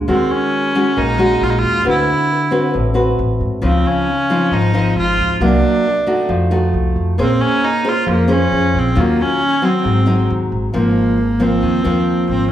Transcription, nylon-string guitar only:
0.08 D#3 G#3 C#4 F#4
0.75 G#3 C#4 F#4
0.97 A#2
1.18 G#3 C#4 F#4
1.84 D3 C4 F#4 B4
2.51 C4 F#4 B4
2.74 A2
2.94 C4 F#4 B4
3.62 C#3 F3 C4 D#4
4.30 F3 C4 D#4
4.52 G#2
4.74 F3 C4 D#4
5.41 C3 F#3 A#3
6.06 A3 D#4 F#4
6.29 F3
6.51 A3 D#4 F#4
7.18 A#3 C#4 G#4 C5
7.84 C#4 G#4 C5
8.06 F3
8.28 C#4 G#4 C5
8.95 D#3 F#3 C#4 F4
9.62 F#3 C4 D#4
9.84 G#2
10.06 F#3 C4 D#4
10.73 G#2 F3 A#3 C4
11.40 F3 A#3 C4
11.62 D#3
11.84 F3 A#3 C4

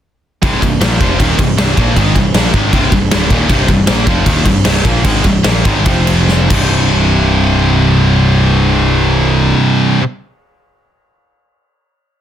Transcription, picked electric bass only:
0.43 C1
0.62 C1
0.81 A#1
1.01 F1
1.20 D#1
1.39 C1
1.58 C1
1.77 A#1
1.97 G#1
2.15 C1
2.34 A#1
2.54 G#1
2.73 C1
2.92 C1
3.12 D1
3.31 D#1
3.50 C1
3.69 C1
3.89 A#1
4.07 F1
4.26 D#1
4.46 C1
4.65 C1
4.85 A#1
5.05 G#1
5.25 C1
5.44 A#1
5.65 G#1
5.86 F1
6.51 C1

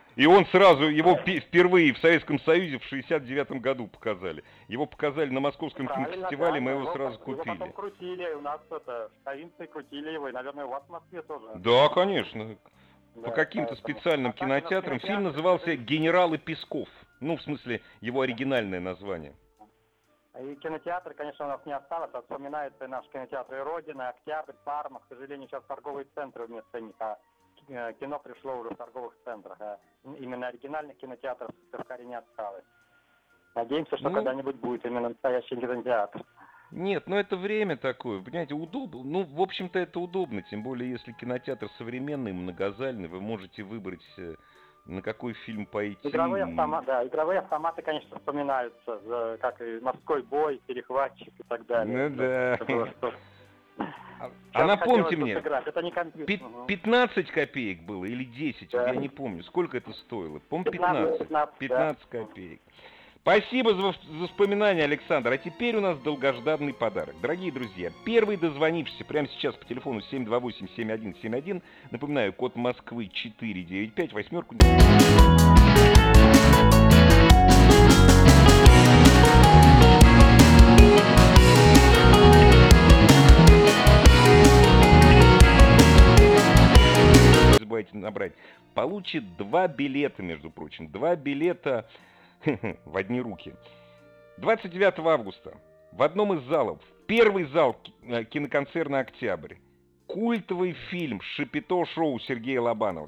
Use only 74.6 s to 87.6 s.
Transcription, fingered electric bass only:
74.61 E2
74.89 G#2
75.08 G#2
75.27 E2
75.57 B1
75.75 A#1
75.95 A1
76.24 C#2
76.43 C#2
76.62 A1
76.91 E2
77.10 G1
77.30 F#1
77.59 A#1
77.78 A#1
77.97 F#1
78.26 C#2
78.45 F#1
78.66 B1
78.75 B2
78.94 D#2
79.05 B1
79.34 B1
79.53 D#2
79.72 B1
80.01 A#1
80.11 A#1
80.30 A#1
80.39 D#2
80.68 A#2
81.16 A#1
81.36 B1
81.45 B2
81.65 D#2
81.74 B1
82.03 B1
82.23 D#2
82.43 B1
82.71 E2
82.80 E2
83.00 G#2
83.09 C#3
83.38 E3
83.86 C2
84.05 B1
84.14 B2
84.33 D#2
84.43 B1
84.72 B1
84.91 D#2
85.11 B1
85.40 A#1
85.48 A#1
85.69 A#1
85.78 D#2
86.07 A#2
86.55 A#1
86.75 B1
86.83 B2
87.03 D#2
87.12 B1
87.42 B1

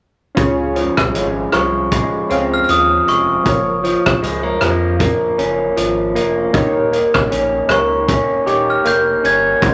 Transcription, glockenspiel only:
1.54 C#6
2.54 F6
2.64 F6
2.70 D#6
3.09 C#6
7.72 C#6
8.70 F6
8.87 G6
9.26 G#6

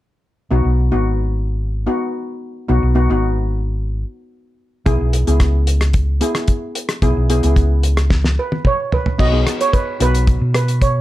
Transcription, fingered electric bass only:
0.51 B1
0.65 B1
0.93 G#1
2.69 B1
2.82 B1
3.09 G#1
4.86 B1
5.01 B1
5.28 C#2
7.02 B1
7.17 B1
7.44 C#2
9.19 B1
10.00 B1
10.41 B2

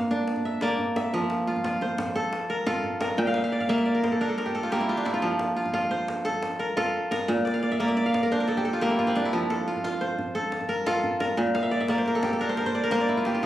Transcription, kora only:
Already playing: A#2 A#3 A#4 F5
0.11 D4
0.45 E5
0.62 A#3 D5
0.96 E5
1.14 F3
1.47 F4
1.64 F4
1.82 C5
2.15 A4
2.50 A#4
2.67 F4 A4
3.01 A#4
3.18 A#2 G5
3.27 F5
3.36 E5
3.44 F5
3.52 D5
3.60 F5
3.69 A#3 E5
3.78 F5
3.86 D5
3.95 A#4
4.04 C5
4.12 A4
4.21 D4 A#4
4.29 A4
4.38 A#4
4.46 G4
4.55 A4
4.63 F4
4.72 A#3 G4
4.81 E4
4.89 F4
4.97 D4
5.05 E4
5.14 F4
5.22 F3
5.56 F4
5.74 F4
5.91 C5
6.25 A4
6.59 A#4
6.77 F4 A4
7.11 A#4
7.28 A#2
7.45 D5
7.54 F5
7.63 D5
7.71 E5
7.80 A#3 D5
7.88 E5
7.97 D5
8.06 F5
8.14 D5
8.23 A#4
8.32 D4 C5
8.40 A#4
8.48 A4
8.57 G4
8.65 A4
8.73 F4
8.82 A#3 G4
8.90 E4
8.99 F4
9.07 C4
9.16 D4
9.25 E4
9.33 F3
9.50 A4
9.68 F4
9.84 F4
10.01 C5
10.35 A4
10.69 A#4
10.87 F4 A4
11.20 A#4
11.37 A#2
11.55 F5
11.63 E5
11.71 D5
11.80 E5
11.89 A#3 D5
11.98 C5
12.07 A#4
12.15 A4
12.24 G4
12.33 A4
12.41 D4 A#4
12.49 C5
12.57 A#4
12.66 C5
12.75 D5
12.84 A#4
12.92 A#3 C5
13.00 D5
13.09 E4
13.17 F4
13.26 G4
13.34 F4

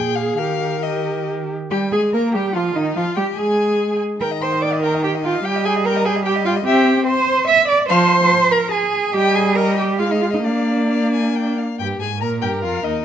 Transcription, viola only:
Already playing: G#4
0.39 G4
0.83 G4
1.71 G3
1.92 G#3
2.13 A#3
2.35 G3
2.55 F3
2.75 D#3
2.96 F3
3.17 G3
3.38 G#3
4.21 D#3
5.45 G3
6.66 C4
7.89 F3
9.14 G3
9.99 G#3
10.44 A#3
12.22 A#4

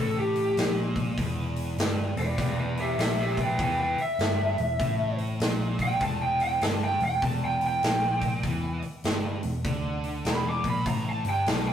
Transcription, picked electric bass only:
Already playing: A1
0.57 A#1
1.17 E1
1.78 G1
2.17 E1
2.38 E1
2.98 A#1
3.59 E2
3.97 muted picked electric bass stroke
4.19 G1
4.58 E1
4.80 A1
5.40 A#1
6.01 E1
6.62 G1
7.00 E1
7.23 E1
7.83 A#1
8.44 E2
8.83 muted picked electric bass stroke
9.04 G1
9.43 E1
9.65 D2
10.25 E1
10.64 A#1
10.86 A1
11.25 G1
11.47 B1

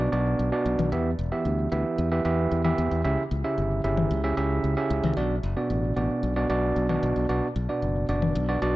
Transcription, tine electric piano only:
0.12 B2 B3 D4 F#4 D5
0.52 B2 B3 D4 F#4 D5
0.92 E3 B3 E4 G4 E5
1.32 E3 B3 E4 G4 E5
1.72 E3 B3 E4 G4 E5
2.12 E3 B3 E4 G4 E5
2.25 E3 B3 E4 G4 E5
2.64 E3 B3 E4 G4 E5
3.04 C#3 C#4 E4 G4 E5
3.44 C#3 C#4 E4 G4 E5
3.84 C#3 C#4 E4 G4 E5
4.24 C#3 C#4 E4 G4 E5
4.37 C#3 C#4 E4 G4 E5
4.77 C#3 C#4 E4 G4 E5
5.17 B2 B3 D4 F#4 D5
5.57 B2 B3 D4 F#4 D5
5.96 B2 B3 D4 F#4 D5
6.36 B2 B3 D4 F#4 D5
6.50 B2 B3 D4 F#4 D5
6.89 B2 B3 D4 F#4 D5
7.29 B2 B3 D4 F#4 D5
7.69 B2 B3 D4 F#4 D5
8.09 B2 B3 D4 F#4 D5
8.49 B2 B3 D4 F#4 D5
8.62 B2 B3 D4 F#4 D5

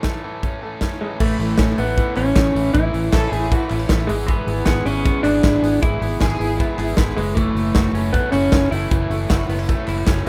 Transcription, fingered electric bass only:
1.20 A1
1.39 A1
1.59 A1
1.78 A1
2.17 A1
2.36 A1
2.55 A1
2.74 A1
2.94 A1
3.13 A1
3.32 A1
3.71 A1
3.90 A1
4.09 G#1
4.47 G#1
4.67 G#1
4.86 G#1
5.24 G#1
5.44 G#1
5.62 G#1
5.82 G#1
6.01 G#1
6.21 G#1
6.40 G#1
6.78 G#1
6.98 G#1
7.17 F#1
7.55 F#1
7.76 F#1
7.93 F#1
8.32 F#1
8.53 F#1
8.72 F#1
8.91 F#1
9.10 F#1
9.30 F#1
9.49 F#1
9.88 F#1
10.07 F#1

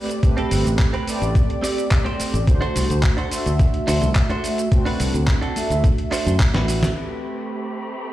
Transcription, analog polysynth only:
Already playing: A3 C4 G4 D5
0.22 A3 C4 G4 B4
1.07 A3 C4 G4 D5
2.47 A3 D4 F#4 C5
3.30 A3 D4 F#4 E5
4.71 A3 C4 D4 F#4
5.55 A3 D4 F#4 E5
6.95 A3 C4 B4

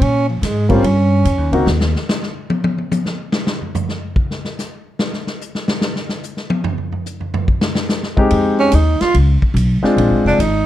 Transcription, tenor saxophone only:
0.03 C#4
0.29 F3
0.44 G#3
0.70 C4
0.85 C#4
8.60 C#4
8.75 D#4
9.01 F4
10.27 D4
10.41 D#4

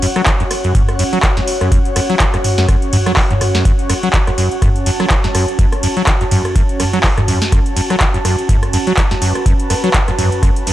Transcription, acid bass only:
0.02 F#2
0.16 F#3
0.27 E3
0.40 F#2
0.64 F#2
0.75 F#2
0.99 F#2
1.13 F#3
1.23 E3
1.37 F#2
1.61 F#2
1.96 F#2
2.10 F#3
2.20 E3
2.34 F#2
2.58 F#2
2.93 F#2
3.06 F#3
3.17 E3
3.31 F#2
3.55 F#2
3.89 F#2
4.03 F#3
4.14 E3
4.27 F#2
4.38 F#2
4.62 F#2
4.86 F#2
5.00 F#3
5.10 E3
5.24 F#2
5.35 F#2
5.59 F#2
5.83 F#2
5.97 F#3
6.07 E3
6.21 F#2
6.31 F#2
6.56 F#2
6.80 F#2
6.93 F#3
7.04 E3
7.18 F#2
7.28 F#2
7.52 F#2
7.77 F#2
7.90 F#3
8.01 E3
8.14 F#2
8.25 F#2
8.49 F#2
8.73 F#2
8.87 F#3
8.97 E3
9.11 F#2
9.22 F#2
9.46 F#2
9.70 F#2
9.84 F#3
9.94 E3
10.08 F#2
10.18 F#2
10.43 F#2
10.67 F#2

